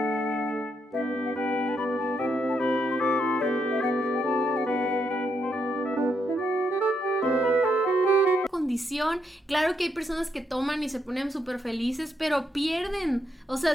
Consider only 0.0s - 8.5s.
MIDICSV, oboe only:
0, 0, Header, 1, 2, 480
1, 0, Start_track
1, 0, Key_signature, 1, "major"
1, 0, Tempo, 423729
1, 1057, Time_signature, 3, 2, 24, 8
1, 2012, Tempo, 411523
1, 4892, Tempo, 428571
1, 7292, Tempo, 412655
1, 9710, End_track
2, 0, Start_track
2, 0, Title_t, "Oboe"
2, 0, Program_c, 0, 68
2, 0, Note_on_c, 0, 69, 43
2, 784, Note_off_c, 0, 69, 0
2, 1051, Note_on_c, 0, 67, 41
2, 1500, Note_off_c, 0, 67, 0
2, 1537, Note_on_c, 0, 71, 42
2, 2003, Note_off_c, 0, 71, 0
2, 2009, Note_on_c, 0, 74, 45
2, 2495, Note_on_c, 0, 76, 50
2, 2512, Note_off_c, 0, 74, 0
2, 2965, Note_on_c, 0, 67, 46
2, 2982, Note_off_c, 0, 76, 0
2, 3443, Note_on_c, 0, 69, 52
2, 3461, Note_off_c, 0, 67, 0
2, 3929, Note_on_c, 0, 67, 53
2, 3947, Note_off_c, 0, 69, 0
2, 4388, Note_on_c, 0, 74, 62
2, 4405, Note_off_c, 0, 67, 0
2, 5353, Note_off_c, 0, 74, 0
2, 5360, Note_on_c, 0, 71, 44
2, 5795, Note_off_c, 0, 71, 0
2, 5846, Note_on_c, 0, 71, 39
2, 6012, Note_off_c, 0, 71, 0
2, 6213, Note_on_c, 0, 72, 37
2, 6316, Note_off_c, 0, 72, 0
2, 6323, Note_on_c, 0, 74, 45
2, 6686, Note_off_c, 0, 74, 0
2, 6691, Note_on_c, 0, 76, 40
2, 6813, Note_off_c, 0, 76, 0
2, 7274, Note_on_c, 0, 74, 49
2, 7734, Note_off_c, 0, 74, 0
2, 7763, Note_on_c, 0, 74, 55
2, 8246, Note_off_c, 0, 74, 0
2, 8259, Note_on_c, 0, 76, 57
2, 8756, Note_on_c, 0, 72, 58
2, 8774, Note_off_c, 0, 76, 0
2, 9669, Note_off_c, 0, 72, 0
2, 9710, End_track
0, 0, End_of_file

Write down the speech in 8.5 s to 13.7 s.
condición. Claro que hay personas que toman y se ponen súper felices, pero pierden, o sea,